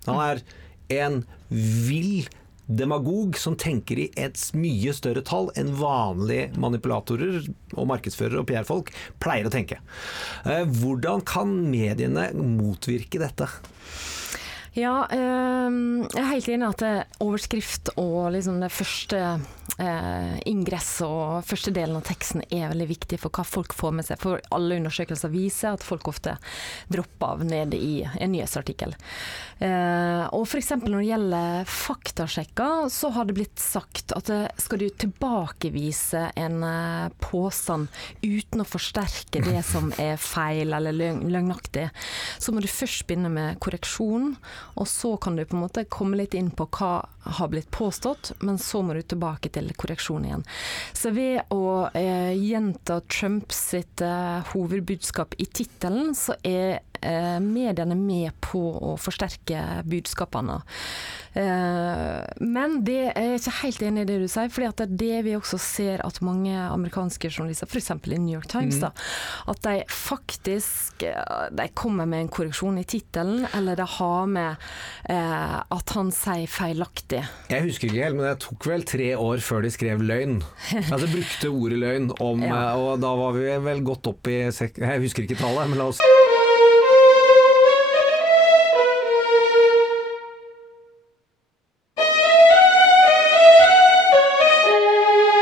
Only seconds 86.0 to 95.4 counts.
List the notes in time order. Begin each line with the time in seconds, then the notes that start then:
86.04 C5
86.29 A#4
86.85 C5
87.67 C#5
87.95 D#5
88.00 C#5
88.08 D#5
88.22 E5
88.77 B4
89.04 A#4
92.00 D#5
92.25 E5
92.52 F#5
93.06 D#5
93.35 E5
93.60 F#5
94.14 C#5
94.41 D#5
94.67 G#4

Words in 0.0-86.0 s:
Han er en vill demagog som tenker i et mye større tall enn vanlige manipulatorer og markedsførere og PR-folk pleier å tenke. Eh, hvordan kan mediene motvirke dette? Ja, ehm, jeg er helt enig at overskrift og liksom det første eh, ingress og første delen av teksten er veldig viktig for hva folk får med seg. For alle undersøkelser viser at folk ofte dropper av nede i en nyhetsartikkel. Eh, og f.eks. når det gjelder faktasjekker, så har det blitt sagt at skal du tilbakevise en påstand uten å forsterke det som er feil eller løgnaktig, så må du først begynne med korreksjon og så kan du på en måte komme litt inn på hva har blitt påstått, men så må du tilbake til korreksjon igjen. Så ved å eh, gjenta Trumps eh, hovedbudskap i tittelen, så er mediene med på å forsterke budskapene. Eh, men det er jeg ikke helt enig i det du sier, at det er det vi også ser at mange amerikanske journalister, f.eks. i New York Times, mm. da, at de faktisk eh, de kommer med en korreksjon i tittelen, eller de har med eh, at han sier feilaktig. Jeg husker ikke helt, men det tok vel tre år før de skrev løgn. Altså brukte ordet løgn om ja. Og da var vi vel godt opp i Jeg husker ikke tallet, men la oss